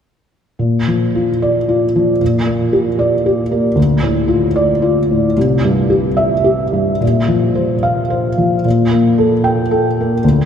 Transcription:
0.59 2.16 A#2 soft
0.88 1.30 F3 soft
1.15 1.57 F4 soft
1.42 1.84 D5 soft
1.69 2.11 F4 soft
1.96 2.21 F3 soft
2.21 3.73 A#2 soft
2.46 2.88 A#3 soft
2.73 3.14 G4 soft
2.99 3.40 D5 soft
3.26 3.67 G4 soft
3.51 3.77 A#3 soft
3.75 5.31 D2 soft
4.03 4.45 A2 soft
4.28 4.71 F4 soft
4.56 4.98 D5 soft
4.82 5.25 F4 soft
5.11 5.37 A2 soft
5.37 6.99 C2 soft
5.65 6.07 G2 soft
5.90 6.34 G4 soft
6.17 6.62 E5 soft
6.44 6.91 G4 soft
6.73 7.02 G2 soft
7.01 8.61 A#2 soft
7.28 7.73 F3 soft
7.55 8.00 C5 soft
7.83 8.27 F5 soft
8.10 8.54 C5 soft
8.38 8.65 F3 soft
8.65 10.19 A#2 soft
8.91 9.33 A#3 soft
9.18 9.60 A4 soft
9.44 9.86 G5 soft
9.71 10.13 A4 soft
10.00 10.25 A#3 soft
10.24 10.46 D2 soft

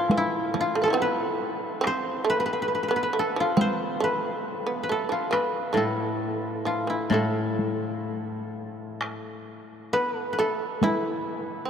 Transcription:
0.00 0.97 A2 soft
0.00 0.23 F4 medium
0.00 0.29 A4 medium
0.10 0.51 E3 medium
0.10 taiko high medium
0.17 0.67 E4 medium
0.54 0.74 F3 medium
0.54 taiko high soft
0.61 2.79 F4 medium
0.75 0.93 A3 medium
0.82 2.74 A4 medium
0.82 0.92 A4 soft
0.82 0.85 B4 soft
0.88 1.04 E4 soft
0.88 0.90 F4 soft
0.93 1.56 B3 medium
0.93 1.07 C4 soft
1.02 1.93 B4 medium
1.81 2.22 C4 medium
1.81 taiko rim medium
1.87 2.36 C5 medium
2.25 2.44 A3 medium
2.30 2.39 B4 medium
2.40 2.87 B3 medium
2.40 2.45 B4 medium
2.46 2.53 B4 medium
2.53 2.62 B4 soft
2.62 2.68 B4 medium
2.68 2.74 B4 soft
2.75 2.83 B4 medium
2.83 2.88 B4 medium
2.88 3.12 B3 medium
2.88 2.96 B4 medium
2.96 3.03 B4 medium
3.03 3.67 B4 medium
3.13 3.34 A3 medium
3.19 4.91 A4 medium
3.36 3.56 F3 medium
3.36 5.11 F4 medium
3.57 3.98 C4 medium
3.57 taiko high medium
3.61 4.10 C5 medium
4.00 4.19 A3 medium
4.00 4.83 B4 medium
4.19 4.63 B3 medium
4.67 4.87 B3 medium
4.83 5.32 B4 medium
4.89 5.09 A3 medium
4.89 5.77 A4 medium
5.09 5.30 F3 soft
5.09 6.66 F4 medium
5.31 5.57 B3 medium
5.31 7.10 B4 medium
5.31 taiko rim medium
5.57 5.72 A3 medium
5.73 7.09 A2 soft
5.73 6.60 A3 medium
5.73 taiko high soft
5.77 7.13 A4 medium
6.65 6.87 F3 medium
6.65 6.96 F4 medium
6.87 7.10 E3 soft
6.87 9.16 E4 medium
7.10 9.92 A2 soft
7.10 8.50 A3 medium
7.10 9.04 A4 medium
7.10 taiko high soft
7.59 taiko high soft
9.01 taiko rim medium
9.93 10.35 B3 medium
9.93 10.16 B4 medium
10.16 10.32 A4 medium
10.33 11.70 B4 medium
10.39 10.80 A3 medium
10.39 11.70 A4 medium
10.82 11.62 E3 medium
10.82 11.70 E4 medium
10.82 taiko high medium
11.65 11.70 C4 soft

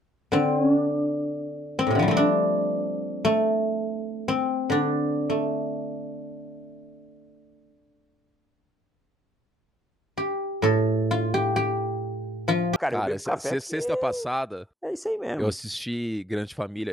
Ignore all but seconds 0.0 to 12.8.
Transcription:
0.32 1.94 D3 soft
0.32 0.59 C4 medium
0.59 0.74 C#4 medium
0.74 2.16 D4 medium
1.79 2.11 C4 medium
1.87 2.08 A2 soft
1.87 2.23 C3 soft
1.95 2.17 D3 soft
1.99 5.82 F3 soft
1.99 3.31 G3 soft
2.08 3.24 A3 soft
2.08 4.28 C4 soft
2.17 4.71 D4 medium
3.25 5.29 A3 medium
4.28 7.29 C4 medium
4.70 8.25 D3 soft
4.70 7.93 D4 medium
5.30 7.69 A3 soft
10.18 11.34 G4 soft
10.62 12.76 A2 soft
10.62 12.76 A4 medium
11.11 12.48 F4 medium
11.34 11.56 G4 medium
11.56 12.73 G4 medium
12.48 12.76 F3 soft
12.48 12.76 F4 medium

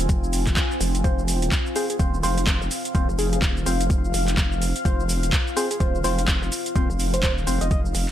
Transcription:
0.00 8.12 C4 medium
0.00 8.12 F4 medium
0.00 1.03 G#5 medium
0.09 0.55 F1 loud
0.09 kick loud
0.09 closed hi-hat medium
0.09 shaker soft
0.24 shaker soft
0.33 open hi-hat loud
0.33 shaker medium
0.47 kick medium
0.47 clap soft
0.47 closed hi-hat medium
0.47 shaker soft
0.57 kick loud
0.57 clap loud
0.57 closed hi-hat medium
0.57 shaker soft
0.71 shaker soft
0.81 1.03 F1 loud
0.81 open hi-hat medium
0.81 shaker medium
0.95 closed hi-hat medium
0.95 shaker soft
1.04 1.50 F1 loud
1.04 1.23 C4 medium
1.04 1.23 F4 medium
1.04 1.23 C5 medium
1.04 8.12 F5 medium
1.04 kick loud
1.04 closed hi-hat medium
1.04 shaker soft
1.19 shaker soft
1.28 open hi-hat loud
1.28 shaker medium
1.42 closed hi-hat medium
1.42 shaker soft
1.52 kick loud
1.52 clap loud
1.52 closed hi-hat medium
1.52 shaker soft
1.67 shaker soft
1.76 1.89 C4 medium
1.76 1.89 F4 medium
1.76 1.85 G#4 medium
1.76 1.89 C5 medium
1.76 open hi-hat loud
1.76 shaker medium
1.90 1.96 G#4 medium
1.90 closed hi-hat medium
1.90 shaker soft
1.99 2.22 D#1 loud
1.99 2.18 C4 medium
1.99 2.18 F4 medium
1.99 2.18 C5 loud
1.99 kick loud
1.99 closed hi-hat medium
1.99 shaker soft
2.14 shaker soft
2.23 2.46 F1 loud
2.23 2.42 C4 loud
2.23 2.42 F4 medium
2.23 2.42 C5 loud
2.23 open hi-hat loud
2.23 shaker medium
2.38 closed hi-hat medium
2.38 shaker soft
2.47 2.59 F1 loud
2.47 kick loud
2.47 clap loud
2.47 closed hi-hat medium
2.47 shaker soft
2.61 2.70 F1 loud
2.61 shaker soft
2.71 open hi-hat medium
2.71 shaker medium
2.85 closed hi-hat medium
2.85 shaker soft
2.95 3.07 D#1 loud
2.95 3.08 C4 loud
2.95 3.08 F4 medium
2.95 3.08 C5 loud
2.95 kick loud
2.95 closed hi-hat medium
2.95 shaker soft
3.09 3.41 F1 loud
3.09 shaker soft
3.19 3.28 G#4 medium
3.19 open hi-hat loud
3.19 shaker medium
3.33 3.39 G#4 medium
3.33 closed hi-hat medium
3.33 shaker soft
3.42 3.65 D#1 loud
3.42 kick loud
3.42 clap loud
3.42 closed hi-hat medium
3.42 shaker soft
3.57 shaker soft
3.66 4.12 F1 loud
3.66 3.85 C4 medium
3.66 3.85 F4 medium
3.66 3.85 C5 medium
3.66 open hi-hat loud
3.66 shaker medium
3.81 closed hi-hat medium
3.81 shaker soft
3.90 kick loud
3.90 closed hi-hat medium
3.90 shaker soft
4.05 shaker soft
4.14 4.36 F1 loud
4.14 open hi-hat loud
4.14 shaker medium
4.28 clap soft
4.28 closed hi-hat medium
4.28 shaker soft
4.38 4.73 F1 loud
4.38 kick loud
4.38 clap loud
4.38 closed hi-hat medium
4.38 shaker soft
4.52 shaker soft
4.62 open hi-hat loud
4.62 shaker medium
4.76 closed hi-hat medium
4.76 shaker soft
4.85 5.31 F1 loud
4.85 5.04 C4 medium
4.85 5.04 F4 medium
4.85 5.04 C5 medium
4.85 kick loud
4.85 closed hi-hat medium
4.85 shaker soft
5.00 shaker soft
5.09 open hi-hat loud
5.09 shaker medium
5.23 closed hi-hat medium
5.23 shaker soft
5.33 kick loud
5.33 clap loud
5.33 closed hi-hat medium
5.33 shaker soft
5.47 shaker soft
5.57 5.70 C4 medium
5.57 5.70 F4 medium
5.57 5.66 G#4 medium
5.57 5.70 C5 medium
5.57 open hi-hat loud
5.57 shaker medium
5.71 5.77 G#4 medium
5.71 closed hi-hat medium
5.71 shaker soft
5.80 6.03 D#1 loud
5.80 5.99 C4 medium
5.80 5.99 F4 medium
5.80 5.99 C5 medium
5.80 kick loud
5.80 closed hi-hat medium
5.80 shaker soft
5.95 shaker soft
6.04 6.27 F1 loud
6.04 6.23 C4 loud
6.04 6.23 F4 medium
6.04 6.23 C5 loud
6.04 open hi-hat loud
6.04 shaker medium
6.19 closed hi-hat medium
6.19 shaker soft
6.28 6.40 F1 loud
6.28 kick loud
6.28 clap loud
6.28 closed hi-hat medium
6.28 shaker soft
6.42 6.50 F1 loud
6.42 shaker soft
6.52 open hi-hat loud
6.52 shaker medium
6.66 closed hi-hat medium
6.66 shaker soft
6.76 6.88 D#1 loud
6.76 6.89 C4 loud
6.76 6.89 F4 medium
6.76 6.89 C5 loud
6.76 kick loud
6.76 closed hi-hat medium
6.76 shaker soft
6.90 7.22 F1 loud
6.90 shaker soft
7.00 open hi-hat loud
7.00 shaker medium
7.14 7.20 C5 medium
7.14 closed hi-hat medium
7.14 shaker soft
7.23 7.46 D#1 loud
7.23 7.32 C5 medium
7.23 kick loud
7.23 clap loud
7.23 closed hi-hat medium
7.23 shaker soft
7.38 shaker soft
7.47 7.59 F1 loud
7.47 7.66 C4 medium
7.47 7.66 F4 medium
7.47 7.66 C5 medium
7.47 open hi-hat loud
7.47 shaker medium
7.61 7.93 F1 loud
7.61 7.67 D#5 medium
7.61 closed hi-hat medium
7.61 shaker soft
7.71 7.80 D#5 medium
7.71 kick loud
7.71 closed hi-hat soft
7.71 shaker soft
7.85 shaker soft
7.95 8.12 F1 loud
7.95 open hi-hat loud
7.95 shaker medium

